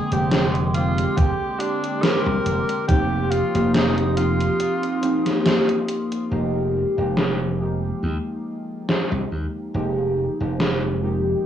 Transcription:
Already playing: D3 G#3 A#3 C4 G#4 G5 C6 D6
0.11 F1 D3 G#3 A#3 C4 G4, closed hi-hat
0.32 snare, closed hi-hat
0.55 closed hi-hat
0.73 D3 G#3 A#3 C4 F4 G4, closed hi-hat
0.98 closed hi-hat
1.17 F1 G4, kick, closed hi-hat
1.59 D4, closed hi-hat
1.84 closed hi-hat
2.02 A#4, snare, closed hi-hat
2.26 C2
2.46 F1, closed hi-hat
2.69 closed hi-hat
2.88 F1 F3 A#3 C4 D#4 G4 F5 C6 D#6, kick, closed hi-hat
3.31 F4, closed hi-hat
3.54 F1 F3 A#3 C4 D#4 G4, closed hi-hat
3.74 D#4, snare, closed hi-hat
3.98 closed hi-hat
4.17 F3 A#3 C4 D#4 F4 G4, closed hi-hat
4.40 closed hi-hat
4.60 closed hi-hat
4.83 closed hi-hat
5.01 F3 A#3 C4 D#4 G4, closed hi-hat
5.26 snare, closed hi-hat
5.46 snare, closed hi-hat
5.69 closed hi-hat
5.89 closed hi-hat
6.12 closed hi-hat
6.30 F1 F3 G#3 A#3 D#4 G4 G5 A#5 D#6
6.97 F1 F3 G#3 A#3 D#4 G4
7.17 snare
7.59 F3 G#3 A#3 D#4 G4
8.03 D#2
8.89 snare
9.12 C2
9.31 D#2
9.73 F1 F3 G#3 A#3 D#4 G4 D6
10.40 F1 F3 G#3 A#3 D#4 G4
10.60 snare
11.01 F3 G#3 A#3 D#4 G4

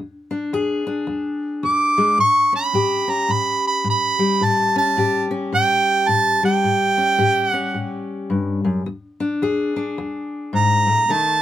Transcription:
Already playing: E2
0.31 D4
0.53 E2 G#4
0.87 D4
1.07 E2
1.63 E2 D6
1.98 G#3
2.18 A2 C#6
2.53 C#4 B5
2.73 A2 G4
3.08 C#4 A#5
3.29 A2 B5
3.67 B5
3.84 A2
3.90 B5
4.19 G3
4.41 A2 A5
4.76 C#4 A5
4.97 A2 G4
5.31 C#4
5.52 A2 G5
6.08 A2 A5
6.43 G3 G5
6.64 A2
6.98 C#4
7.18 A2 G4
7.48 F#5
7.53 C#4
7.74 A2
8.30 G2
8.65 F#2
8.86 E2
9.20 D4
9.42 E2 G#4
9.76 D4
9.98 E2
10.53 G#2 A#5
10.87 A2
11.09 B2 D#3 A3 D#4 A5

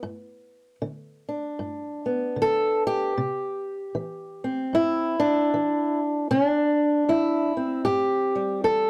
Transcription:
0.03 G2
0.82 D3
1.29 D4
1.59 G2
2.06 B3
2.36 D3
2.42 A4
2.87 G4
3.17 C3
3.95 E3
4.44 C4
4.73 G2 E4
5.20 D4
5.54 E3
6.31 C3 D4
7.09 E3 E4
7.57 C4
7.85 G2 G4
8.35 G3
8.64 E3 A4

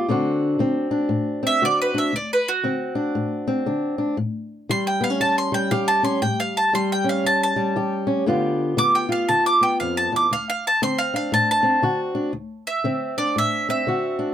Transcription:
Already playing: D5
0.08 D2 D3 C4 D4 F#4
0.59 D3 C4
0.91 D4
1.09 A2
1.43 C4 E5
1.62 D3 F#4 D5
1.82 B4
1.94 D4 E5
2.13 D2 D5
2.33 B4
2.48 F#4
2.63 D3 C4
2.95 D4
3.15 A2
3.47 C4
3.66 D3 D4
3.98 D4
4.17 A2
4.69 E3 G3 C6
4.87 G5
5.01 B3 F5
5.10 C#4
5.20 E2 A5
5.38 C6
5.52 G3 G5
5.71 E3 G4 F5
5.88 A5
6.03 C#4 C6
6.22 A2 G5
6.40 F5
6.57 A5
6.73 E3 G3 C6
6.92 G5
7.04 C#4
7.09 F5
7.24 E2 A5
7.43 A5
7.56 G3
7.76 E3 G4
8.07 C#4
8.26 G2 D3 B3 F4 G4
8.77 D3 B3 D6
8.95 G5
9.09 F4 F5
9.29 D3 A5
9.46 D6
9.61 B3 G5
9.80 F2 F5
9.97 A5
10.12 E2 D6
10.31 D2 F5
10.50 F5
10.67 A5
10.82 D3 C4 C6
10.98 F5
11.14 D4 F5
11.32 A2 A5
11.51 A5
11.63 C4
11.82 D3 F#4
12.15 D4
12.33 D2
12.67 E5
12.84 D3 C4
13.18 D4 D5
13.36 A2 E5
13.69 C4 E5
13.87 D3 F#4
14.19 D4

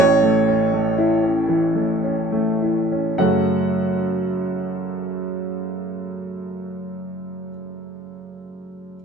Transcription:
Already playing: A1 C#5
0.00 A2
0.23 A3
0.48 C#4
0.74 A3
0.98 E4
1.23 C#4
1.49 E3
1.75 A3
2.04 C#4
2.32 A3
2.62 E4
2.92 C#4
3.18 F#2 C#3 A3 C#4 F#4 A4 F#5

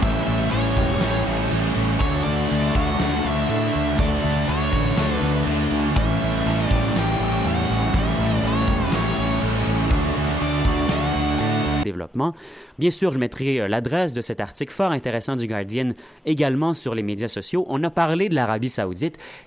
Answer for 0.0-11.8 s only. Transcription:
Already playing: A3 C#4
0.02 A1 A2 E3 G3 A3 C#4 G4 E5, kick, crash
0.27 A1 A3, crash
0.51 A1 A2 E3 A3 C#4 C#5, crash
0.76 E1 G4, kick, crash
1.01 A1 A2 E3 G3 A3 C#4 G4, snare, crash
1.26 A1 E3 A3 C#4, crash
1.50 A1 A2 E3 A3, crash
1.76 A1 C#4, crash
1.99 D2 D3 A3 F#4 C#5, kick, crash
2.03 D4 A4
2.24 D2 A3 D5, crash
2.51 D2 D3 A3 D4, crash
2.75 D2 F#4 F#5, kick, crash
2.99 D2 D3 A3 D4 F#4, snare, crash
3.04 A4
3.25 D2 A3 D4, crash
3.31 E5
3.49 A2 D3 A3 D4 E5, crash
3.75 D2, crash
3.98 D2 D3 A3 D4 F#4 A4 D5, kick, crash
4.24 D2 A3, crash
4.48 D2 D3 A3 D4 C#5, crash
4.72 A1 F#4, kick, crash
4.97 D2 D3 A3 D4 F#4 A4, snare, crash
5.15 B4
5.22 D2 A3 D4, crash
5.46 D2 D3 A3, crash
5.50 D4
5.71 D2 C#4, crash
5.96 A1 A2 E3 G3 A3 C#4 G4 E5, kick, crash
6.22 A1 A3, crash
6.46 A1 A2 E3 A3 C#4, crash
6.68 A1 D5, kick, crash
6.72 G4
6.95 A1 A2 E3 G3 A3 C#4 G5, snare, crash
6.99 G4
7.20 A1 E3 A3 C#4, crash
7.44 E2 A2 E3 A3 F#5, crash
7.69 A1 C#4, crash
7.94 A1 A2 E3 G3 A3 C#4 G4, kick, crash
7.99 E5
8.18 A1 A3, crash
8.43 A1 A2 E3 A3 C#4, crash
8.47 C#5
8.68 E1 G4, kick, crash
8.91 A1 A2 E3 G3 A3 C#5, snare, crash
8.96 C#4 G4
9.16 A1 E3 A3 C#4, crash
9.40 A1 A2 E3 A3, crash
9.66 A1 C#4, crash
9.90 D2 D3 A3 D4 F#4, kick, crash
10.15 D2 A3, crash
10.28 snare
10.39 D2 D3 A3 D4 D5, crash
10.65 D2 F#4, kick, crash
10.89 D2 D3 A3 D4 F#4 F#5, snare, crash
11.14 D2 A3 D4, crash
11.39 A2 D3 A3 D4 F#5, crash
11.64 D2, crash

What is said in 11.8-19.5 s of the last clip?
développement. Bien sûr, je mettrai euh, l'adresse de cet article fort intéressant du Guardian également sur les médias sociaux. On a parlé de l'Arabie saoudite